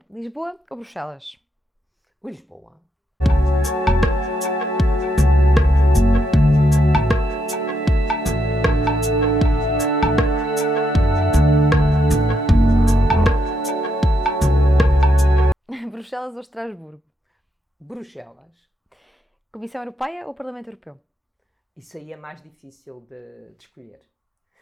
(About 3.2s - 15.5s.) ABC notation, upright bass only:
X:1
M:4/4
L:1/16
Q:"Swing 16ths" 1/4=78
K:F#m
V:1 name="Upright bass" clef=bass
C,,2 z E,,, z6 C,,4 F,,, z | D,,3 A,,, z6 A,,,6- | A,,,2 z A,,, z4 F,,2 D,,4 A,,, z | F,,,3 E,,, z6 C,,6 |]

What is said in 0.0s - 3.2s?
Lisboa ou Bruxelas? Lisboa.